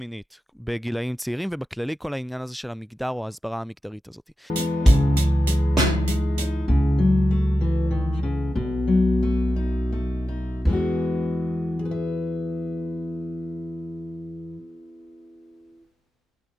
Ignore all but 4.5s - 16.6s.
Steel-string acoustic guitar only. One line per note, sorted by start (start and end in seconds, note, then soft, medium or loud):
4.50 4.86 E2 medium
4.50 5.16 E3 medium
4.50 5.46 G#3 medium
4.56 4.86 B3 medium
4.85 5.16 C#3 medium
5.16 6.98 E3 medium
5.47 6.07 G#3 soft
5.78 6.38 D#4 medium
6.08 6.68 G#3 soft
6.39 6.65 D#4 medium
6.68 6.99 C#3 medium
6.98 7.60 F#3 medium
7.31 8.52 A3 soft
7.61 7.92 E3 medium
7.91 8.23 D#3 medium
8.23 8.55 C#3 medium
8.55 10.65 B2 medium
8.87 10.60 F#3 medium
9.23 9.91 A3 soft
9.56 10.27 D#4 soft
9.92 10.61 A3 soft
10.28 10.61 D#4 soft
10.65 14.56 E2 medium
10.65 14.58 E3 soft
10.65 11.79 G#3 soft
10.71 11.85 B3 soft
10.71 11.82 F#4 soft
11.79 15.70 G#4 medium
11.85 15.76 B4 medium
11.91 15.82 E5 medium